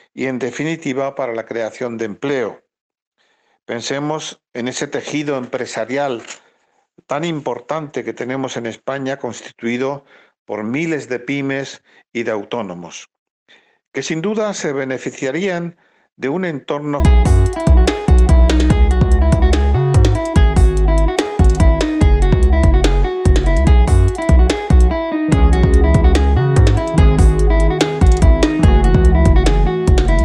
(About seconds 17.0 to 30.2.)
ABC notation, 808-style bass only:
X:1
M:4/4
L:1/16
Q:1/4=145
K:C#m
V:1 name="808-style bass" clef=bass
B,,,2 F,,2 z2 B,,,2 z2 B,,,2 B,,,4 | C,,2 B,,, C,,3 C,,4 C,2 G,,2 z2 | G,,,2 G,,,4- G,,, z3 G,,,2 G,,,2 z2 | F,,,3 C,,3 F,,,4 z2 F,,,3 C,, |
B,,,2 F,,2 z2 B,,,2 z2 B,,,2 z4 | C,,2 B,,, C,,3 C,,4 C,2 G,,2 z2 | G,,,2 G,,,4- G,,, z3 G,,,2 G,,,2 z2 | F,,,3 C,,3 F,,,4 z2 F,,,3 C,, |]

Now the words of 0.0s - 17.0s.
y en definitiva para la creación de empleo. Pensemos en ese tejido empresarial tan importante que tenemos en España constituido por miles de pymes y de autónomos, que sin duda se beneficiarían de un entorno